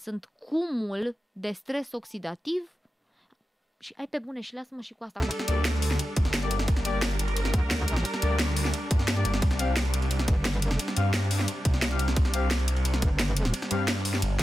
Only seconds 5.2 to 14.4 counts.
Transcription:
5.20 14.42 G3 medium
5.20 14.42 D4 medium
5.20 6.65 A4 medium
5.20 snare medium
5.20 snare soft
5.31 closed hi-hat medium
5.31 ride medium
5.39 snare soft
5.48 5.98 D2 loud
5.48 5.62 A#3 medium
5.48 5.62 G4 medium
5.48 5.62 D5 loud
5.48 closed hi-hat loud
5.48 ride medium
5.65 snare loud
5.65 closed hi-hat medium
5.65 ride medium
5.74 snare soft
5.82 open hi-hat medium
5.82 ride medium
5.91 snare soft
5.99 closed hi-hat medium
5.99 ride medium
6.16 6.67 G1 loud
6.16 kick loud
6.16 closed hi-hat medium
6.16 ride medium
6.25 snare soft
6.34 snare loud
6.34 closed hi-hat medium
6.34 ride medium
6.42 6.57 A#3 medium
6.42 6.57 G4 medium
6.42 6.57 D5 loud
6.42 snare soft
6.51 closed hi-hat medium
6.51 ride medium
6.59 snare medium
6.68 9.40 A#4 medium
6.68 kick loud
6.68 closed hi-hat medium
6.68 ride medium
6.77 snare medium
6.77 snare soft
6.85 7.00 A#3 medium
6.85 7.00 G4 medium
6.85 7.00 D5 loud
6.85 closed hi-hat medium
6.85 ride medium
7.02 snare loud
7.02 closed hi-hat medium
7.02 ride medium
7.11 ride soft
7.19 closed hi-hat medium
7.19 ride medium
7.28 ride soft
7.36 closed hi-hat medium
7.36 ride medium
7.45 snare soft
7.54 8.04 D2 loud
7.54 kick loud
7.54 closed hi-hat medium
7.54 ride medium
7.71 snare loud
7.71 closed hi-hat medium
7.71 ride medium
7.79 ride soft
7.88 closed hi-hat medium
7.88 ride medium
7.96 snare medium
7.96 snare soft
8.05 closed hi-hat medium
8.05 ride medium
8.14 snare soft
8.22 8.72 D2 loud
8.22 8.37 A#3 medium
8.22 8.37 G4 medium
8.22 8.37 D5 medium
8.22 closed hi-hat medium
8.22 ride medium
8.39 snare loud
8.39 closed hi-hat medium
8.39 ride medium
8.48 snare soft
8.56 open hi-hat medium
8.56 ride medium
8.65 snare soft
8.74 closed hi-hat medium
8.74 ride medium
8.91 9.24 G2 medium
8.91 kick loud
8.91 closed hi-hat medium
8.91 ride medium
8.99 snare soft
9.08 snare loud
9.08 closed hi-hat medium
9.08 ride medium
9.16 9.31 A#3 medium
9.16 9.31 G4 medium
9.16 9.31 D5 loud
9.16 snare soft
9.25 9.41 G1 medium
9.25 closed hi-hat medium
9.25 ride medium
9.34 snare medium
9.34 snare soft
9.42 10.27 C2 loud
9.42 14.42 C3 medium
9.42 kick loud
9.42 closed hi-hat medium
9.42 ride medium
9.51 snare medium
9.51 snare soft
9.59 9.74 C4 loud
9.59 9.74 G4 medium
9.59 9.74 F5 loud
9.59 closed hi-hat medium
9.59 ride medium
9.76 snare loud
9.76 closed hi-hat medium
9.76 ride medium
9.85 ride soft
9.94 closed hi-hat medium
9.94 ride medium
10.02 ride soft
10.11 closed hi-hat medium
10.11 ride medium
10.19 snare soft
10.28 10.78 G1 loud
10.28 kick loud
10.28 closed hi-hat medium
10.28 ride medium
10.45 snare loud
10.45 closed hi-hat medium
10.45 ride medium
10.54 ride soft
10.62 closed hi-hat medium
10.62 ride medium
10.71 snare medium
10.71 snare soft
10.79 closed hi-hat medium
10.79 ride medium
10.88 snare soft
10.96 11.47 G2 medium
10.96 11.11 C4 medium
10.96 11.11 G4 medium
10.96 11.11 F5 medium
10.96 closed hi-hat medium
10.96 ride medium
11.14 snare loud
11.14 closed hi-hat medium
11.14 ride medium
11.22 snare soft
11.31 open hi-hat medium
11.31 ride medium
11.39 snare soft
11.48 closed hi-hat medium
11.48 ride medium
11.65 12.15 C2 loud
11.65 kick loud
11.65 closed hi-hat medium
11.65 ride medium
11.74 snare soft
11.82 snare loud
11.82 closed hi-hat medium
11.82 ride medium
11.91 12.05 C4 medium
11.91 12.05 G4 medium
11.91 12.05 F5 loud
11.91 snare soft
11.99 closed hi-hat medium
11.99 ride medium
12.08 snare medium
12.08 snare soft
12.16 13.01 C2 loud
12.16 kick loud
12.16 closed hi-hat medium
12.16 ride medium
12.25 snare medium
12.25 snare soft
12.34 12.48 C4 loud
12.34 12.48 G4 medium
12.34 12.48 F5 loud
12.34 closed hi-hat loud
12.34 ride medium
12.51 snare loud
12.51 closed hi-hat medium
12.51 ride medium
12.59 ride soft
12.68 closed hi-hat loud
12.68 ride medium
12.77 ride soft
12.85 closed hi-hat medium
12.85 ride medium
12.94 snare soft
13.02 13.52 G1 loud
13.02 kick loud
13.02 closed hi-hat medium
13.02 ride medium
13.19 snare loud
13.19 closed hi-hat medium
13.19 ride medium
13.28 ride soft
13.36 closed hi-hat medium
13.36 ride medium
13.45 snare soft
13.45 ride soft
13.54 closed hi-hat medium
13.54 ride medium
13.62 snare soft
13.71 14.21 G2 loud
13.71 13.85 C4 medium
13.71 13.85 G4 medium
13.71 13.85 F5 loud
13.71 closed hi-hat loud
13.71 ride medium
13.88 snare loud
13.88 closed hi-hat medium
13.88 ride medium
13.97 snare soft
14.05 open hi-hat medium
14.05 ride medium
14.14 snare soft
14.22 14.42 G1 medium
14.22 closed hi-hat medium
14.22 ride medium

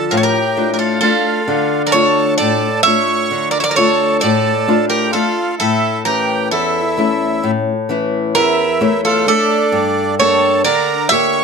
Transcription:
0.00 0.39 F3 soft
0.00 0.39 D4 soft
0.00 0.39 F4 soft
0.00 0.16 A4 medium
0.00 0.50 D5 medium
0.11 1.00 A2 medium
0.11 0.18 F4 medium
0.11 0.17 A#4 medium
0.17 0.24 A4 medium
0.17 0.23 C#5 medium
0.23 0.71 G4 medium
0.23 0.72 A#4 medium
0.57 1.02 A3 soft
0.57 1.01 D4 soft
0.57 1.02 F4 medium
0.73 0.78 G4 soft
0.73 0.78 A#4 medium
0.79 1.00 F4 medium
0.79 1.00 A4 medium
1.01 1.39 A3 soft
1.01 1.39 D4 soft
1.01 1.82 F4 medium
1.01 1.39 F4 medium
1.01 1.82 A4 medium
1.48 2.37 D3 medium
1.87 2.34 A4 medium
1.87 1.93 A#4 medium
1.87 1.92 D5 medium
1.92 2.67 A3 soft
1.92 2.67 D4 soft
1.92 2.67 F4 medium
1.92 2.35 C#5 medium
2.37 3.29 A2 medium
2.37 2.81 A4 medium
2.37 2.83 D5 medium
2.83 3.59 A3 soft
2.83 3.59 D4 soft
2.83 3.59 F4 medium
2.83 3.49 C#5 medium
2.83 3.49 E5 loud
3.31 4.20 D3 medium
3.51 3.58 A#4 medium
3.51 3.58 D5 medium
3.59 3.67 A#4 medium
3.59 3.65 C#5 medium
3.59 3.63 E5 medium
3.64 3.70 D5 medium
3.69 3.76 A#4 medium
3.69 3.76 D5 medium
3.74 4.50 A3 soft
3.74 4.51 D4 soft
3.74 4.51 F4 medium
3.74 4.17 A4 medium
3.74 4.21 C#5 medium
4.19 4.86 A4 medium
4.19 4.89 D5 loud
4.23 5.12 A2 medium
4.68 5.12 A3 medium
4.68 5.13 D4 soft
4.68 5.13 F4 medium
4.89 5.11 G4 medium
4.89 5.12 A#4 medium
5.11 5.51 A3 medium
5.11 5.51 D4 soft
5.11 5.55 F4 medium
5.11 5.51 F4 medium
5.11 5.59 A4 medium
5.59 6.49 A2 medium
5.59 6.02 E4 medium
5.59 6.03 A4 medium
6.05 6.79 E3 medium
6.05 6.79 C#4 soft
6.05 6.80 E4 medium
6.05 6.49 G4 medium
6.05 6.51 A#4 medium
6.51 7.41 E2 medium
6.51 7.51 E4 medium
6.51 7.51 A4 medium
6.97 7.71 A3 medium
6.97 7.71 C#4 soft
6.97 7.72 E4 medium
7.43 8.33 A2 medium
7.89 8.63 E3 medium
7.89 8.63 C#4 soft
7.89 8.63 E4 medium
8.35 9.24 E2 medium
8.35 9.01 E4 medium
8.35 9.00 A#4 medium
8.81 9.25 A3 medium
8.81 9.26 E4 medium
8.81 9.54 C#5 soft
9.05 9.26 F4 medium
9.05 9.26 A4 medium
9.26 9.64 A3 medium
9.26 10.15 D4 medium
9.26 9.64 E4 medium
9.26 10.19 A4 medium
9.72 10.62 G2 medium
10.19 10.93 A#3 soft
10.19 10.93 D4 soft
10.19 10.93 G4 medium
10.19 10.62 A4 medium
10.19 10.62 C#5 loud
10.64 11.44 D3 medium
10.64 11.08 A#4 medium
10.64 11.09 D5 loud
11.09 11.44 A#3 soft
11.09 11.44 D4 soft
11.09 11.44 G4 medium
11.09 11.44 C#5 loud
11.09 11.44 E5 loud

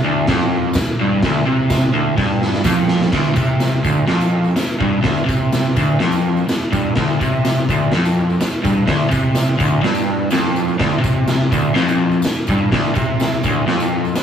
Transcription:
0.04 0.27 D2 loud
0.27 0.75 F2 loud
0.27 kick loud
0.27 snare loud
0.27 crash medium
0.73 muted overdriven electric guitar stroke medium
0.73 kick loud
0.73 snare loud
0.73 tambourine medium
0.73 crash medium
1.00 1.23 G2 loud
1.23 1.46 D2 loud
1.23 kick loud
1.23 snare loud
1.23 crash medium
1.46 1.93 C3 loud
1.70 kick loud
1.70 snare loud
1.70 tambourine medium
1.70 crash medium
1.93 2.16 D2 loud
2.17 2.64 G2 loud
2.17 kick loud
2.17 snare medium
2.42 snare medium
2.53 snare medium
2.64 3.12 F2 loud
2.64 kick loud
2.64 snare loud
2.64 tambourine medium
2.88 snare loud
3.01 snare medium
3.12 3.35 D2 medium
3.12 kick loud
3.12 snare loud
3.12 crash loud
3.12 crash medium
3.23 tambourine soft
3.35 3.83 C3 loud
3.35 kick loud
3.35 tambourine medium
3.60 snare loud
3.60 tambourine medium
3.60 crash medium
3.84 4.06 D2 loud
3.84 kick medium
3.84 tambourine medium
4.07 4.55 F2 loud
4.07 snare loud
4.07 crash medium
4.21 tambourine medium
4.44 tambourine soft
4.56 muted overdriven electric guitar stroke medium
4.56 snare loud
4.56 tambourine medium
4.56 crash medium
4.80 5.01 G2 loud
4.80 kick loud
5.02 5.25 D2 loud
5.02 kick medium
5.02 snare loud
5.02 crash soft
5.17 tambourine soft
5.25 5.74 C3 loud
5.25 kick loud
5.25 tambourine medium
5.52 snare loud
5.52 tambourine medium
5.52 crash medium
5.76 5.99 D2 loud
5.76 kick loud
5.76 tambourine medium
6.00 6.47 F2 loud
6.00 snare loud
6.00 crash medium
6.12 tambourine medium
6.37 tambourine soft
6.47 muted overdriven electric guitar stroke medium
6.47 snare loud
6.47 tambourine medium
6.47 crash medium
6.72 6.95 G2 loud
6.72 kick loud
6.72 tambourine medium
6.96 7.19 D2 loud
6.96 kick loud
6.96 snare loud
6.96 crash medium
7.09 tambourine soft
7.21 7.68 C3 medium
7.21 kick loud
7.21 tambourine medium
7.45 snare loud
7.45 tambourine medium
7.45 crash medium
7.69 7.92 D2 loud
7.69 kick loud
7.69 tambourine medium
7.92 8.41 F2 loud
7.92 snare loud
7.92 crash medium
8.05 tambourine medium
8.30 tambourine soft
8.41 muted overdriven electric guitar stroke medium
8.41 snare loud
8.41 tambourine medium
8.41 crash medium
8.64 8.86 G2 loud
8.64 kick loud
8.64 tambourine medium
8.87 9.10 D2 loud
8.87 kick loud
8.87 snare loud
8.87 tambourine soft
8.87 crash medium
9.01 tambourine soft
9.10 9.58 C3 loud
9.10 kick loud
9.10 tambourine medium
9.24 tambourine soft
9.35 snare loud
9.35 tambourine loud
9.35 crash medium
9.47 tambourine soft
9.58 9.82 D2 loud
9.58 kick loud
9.58 tambourine medium
9.83 10.31 G2 medium
9.83 snare loud
9.83 tambourine soft
9.83 crash medium
9.95 tambourine medium
10.30 10.79 F2 loud
10.30 snare loud
10.30 tambourine medium
10.30 crash medium
10.43 tambourine soft
10.56 tambourine medium
10.68 tambourine soft
10.79 11.00 D2 loud
10.79 kick loud
10.79 snare loud
10.79 crash medium
10.91 tambourine soft
11.00 11.49 C3 medium
11.00 tambourine medium
11.04 kick loud
11.28 snare loud
11.28 tambourine medium
11.28 crash medium
11.52 11.74 D2 loud
11.52 kick loud
11.52 tambourine medium
11.74 12.22 F2 loud
11.74 snare loud
11.74 crash medium
11.88 tambourine medium
12.11 tambourine soft
12.22 snare loud
12.22 tambourine loud
12.22 crash medium
12.26 muted overdriven electric guitar stroke medium
12.47 12.71 G2 loud
12.47 kick loud
12.47 tambourine medium
12.72 12.95 D2 loud
12.72 kick loud
12.72 snare loud
12.72 crash medium
12.84 tambourine soft
12.95 13.42 C3 loud
12.95 kick loud
12.95 tambourine medium
13.20 snare loud
13.20 tambourine medium
13.20 crash medium
13.43 13.67 D2 loud
13.43 kick medium
13.43 tambourine medium
13.67 14.14 F2 loud
13.67 snare loud
13.67 crash medium
13.80 tambourine medium
14.05 tambourine soft
14.16 muted overdriven electric guitar stroke medium
14.16 snare loud
14.16 tambourine medium
14.16 crash medium

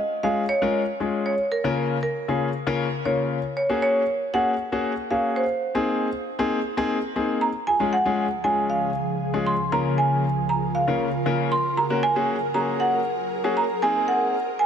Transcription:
0.00 0.25 D#5 medium
0.23 0.43 G#3 medium
0.23 0.43 C#4 medium
0.23 0.43 F4 medium
0.23 0.43 G#4 medium
0.23 0.50 F5 medium
0.49 1.25 C#5 medium
0.62 0.81 G#3 medium
0.62 0.81 C#4 medium
0.62 0.81 F4 medium
0.62 0.81 A#4 medium
1.00 1.32 G#3 medium
1.00 1.32 C#4 medium
1.00 1.32 F4 medium
1.00 1.32 G#4 medium
1.26 1.50 C#5 medium
1.52 2.02 A#4 medium
1.64 1.96 C#3 medium
1.64 1.96 A#3 medium
1.64 1.96 C#4 medium
1.64 1.96 F4 medium
1.64 1.96 A#4 medium
2.03 3.09 A#4 medium
2.28 2.48 C#3 medium
2.28 2.48 A#3 medium
2.28 2.48 C#4 medium
2.28 2.48 F4 medium
2.28 2.48 G#4 medium
2.67 2.86 C#3 loud
2.67 2.86 A#3 medium
2.67 2.86 C#4 medium
2.67 2.86 F4 medium
2.67 2.86 A#4 loud
3.05 3.37 C#3 medium
3.05 3.37 A#3 medium
3.05 3.37 C#4 medium
3.05 3.38 F4 medium
3.05 3.38 A#4 medium
3.05 3.56 C#5 medium
3.57 3.81 C#5 medium
3.69 4.01 A#3 medium
3.69 4.02 C#4 medium
3.69 4.02 F#4 medium
3.69 4.02 G#4 medium
3.82 4.35 C#5 medium
4.34 4.53 A#3 medium
4.34 4.53 C#4 medium
4.34 4.53 F#4 medium
4.34 4.53 G#4 medium
4.34 5.13 F#5 loud
4.72 4.91 A#3 medium
4.72 4.91 C#4 medium
4.72 4.91 F#4 medium
4.72 4.92 G#4 medium
5.10 5.43 A#3 medium
5.10 5.43 C#4 medium
5.10 5.43 F#4 medium
5.10 5.43 G#4 medium
5.10 5.22 F5 medium
5.36 6.09 C5 medium
5.75 6.07 A#3 medium
5.75 6.07 C4 medium
5.75 6.07 D#4 medium
5.75 6.07 G#4 medium
6.39 6.58 A#3 medium
6.39 6.58 C4 medium
6.39 6.58 D#4 medium
6.39 6.58 G#4 loud
6.77 6.96 A#3 medium
6.77 6.96 C4 medium
6.77 6.97 D#4 medium
6.77 6.97 G#4 loud
7.16 7.48 A#3 medium
7.16 7.48 C4 medium
7.16 7.48 D#4 medium
7.16 7.48 G#4 medium
7.41 7.68 A#5 loud
7.67 11.73 C#2 medium
7.67 11.73 C#3 medium
7.67 9.70 F3 medium
7.67 7.73 F4 soft
7.67 9.70 G#4 medium
7.67 7.74 G#4 soft
7.67 7.79 G#5 medium
7.80 7.93 G#3 medium
7.80 7.93 C#4 medium
7.80 7.93 F4 medium
7.80 7.93 G#4 medium
7.93 8.46 F#5 loud
8.05 8.25 G#3 medium
8.05 8.25 C#4 medium
8.05 8.25 F4 medium
8.05 8.25 G#4 medium
8.44 8.89 G#3 medium
8.44 8.89 C#4 medium
8.44 8.89 F4 medium
8.44 8.89 G#4 medium
8.44 8.70 G#5 medium
8.70 9.49 F5 loud
9.34 9.53 G#3 medium
9.34 9.53 C#4 medium
9.34 9.53 F4 medium
9.34 9.53 G#4 medium
9.47 9.73 C6 loud
9.72 10.23 C#3 medium
9.72 10.23 A#3 medium
9.72 10.23 C#4 medium
9.72 11.75 F4 medium
9.72 10.23 F4 medium
9.72 14.66 A#4 medium
9.72 10.24 A#4 medium
9.72 9.99 A#5 loud
9.98 10.51 G#5 loud
10.49 10.61 A#5 medium
10.75 11.54 F5 medium
10.87 11.07 C#3 medium
10.87 11.07 A#3 medium
10.87 11.07 C#4 medium
10.87 11.07 F4 medium
10.87 11.07 A#4 medium
11.26 11.51 C#3 medium
11.26 11.52 A#3 medium
11.26 11.52 C#4 medium
11.26 11.52 F4 medium
11.26 11.52 A#4 medium
11.52 11.63 C6 loud
11.77 13.80 F#2 medium
11.77 13.80 F#3 medium
11.77 11.84 F#4 soft
11.77 13.80 G#4 medium
11.77 11.84 G#4 medium
11.77 12.04 A#5 loud
11.90 12.03 A#3 medium
11.90 12.03 C#4 medium
11.90 12.03 F#4 medium
11.90 12.03 A#4 medium
12.03 12.56 G#5 loud
12.16 12.35 A#3 medium
12.16 12.35 C#4 medium
12.16 12.35 F#4 medium
12.16 12.35 G#4 medium
12.54 12.99 A#3 medium
12.54 12.99 C#4 medium
12.54 12.99 F#4 medium
12.54 12.99 G#4 medium
12.54 12.66 A#5 loud
12.80 13.59 F#5 loud
13.44 13.63 A#3 medium
13.44 13.63 C#4 medium
13.44 13.63 F#4 medium
13.44 13.63 G#4 medium
13.57 13.68 A#5 medium
13.82 14.66 G#2 medium
13.82 14.66 G#3 medium
13.82 14.33 A#3 medium
13.82 14.34 C4 medium
13.82 14.34 D#4 medium
13.82 14.34 G#4 medium
13.82 14.66 C5 medium
13.82 14.09 G#5 loud
14.08 14.61 F#5 loud
14.59 14.66 G#5 medium

